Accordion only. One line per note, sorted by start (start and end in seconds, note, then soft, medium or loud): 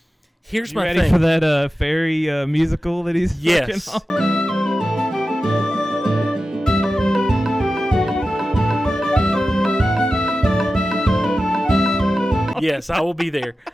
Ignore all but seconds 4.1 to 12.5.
4.20 4.51 E5 medium
4.51 4.79 C5 medium
4.81 4.90 A4 medium
4.92 5.00 A4 medium
5.02 5.11 A4 medium
5.12 5.29 G4 medium
5.29 5.43 A4 medium
5.43 5.68 D5 medium
5.71 5.99 D5 medium
5.71 5.74 E5 soft
6.02 6.05 C5 soft
6.06 6.35 D5 medium
6.67 6.84 E5 medium
6.84 6.99 D5 medium
6.99 7.16 C5 medium
7.14 7.30 B4 medium
7.30 7.44 A4 medium
7.46 7.61 A4 medium
7.59 7.92 G4 medium
7.93 8.18 F#4 medium
8.16 8.23 B4 medium
8.23 8.53 A4 medium
8.55 8.87 A4 medium
8.86 9.00 D5 medium
9.02 9.14 D5 medium
9.13 9.34 E5 loud
9.13 9.17 F#5 medium
9.34 9.66 C5 medium
9.65 9.80 E5 loud
9.81 9.95 F#5 medium
9.97 10.12 F#5 medium
10.12 10.44 E5 medium
10.44 10.73 D5 loud
10.75 11.07 E5 medium
11.06 11.23 C5 medium
11.23 11.38 B4 medium
11.37 11.60 A4 medium
11.63 11.69 F#5 medium
11.69 12.02 E5 medium
12.02 12.17 C5 medium
12.18 12.31 B4 medium
12.32 12.53 A4 medium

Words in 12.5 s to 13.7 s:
yes, I will be there.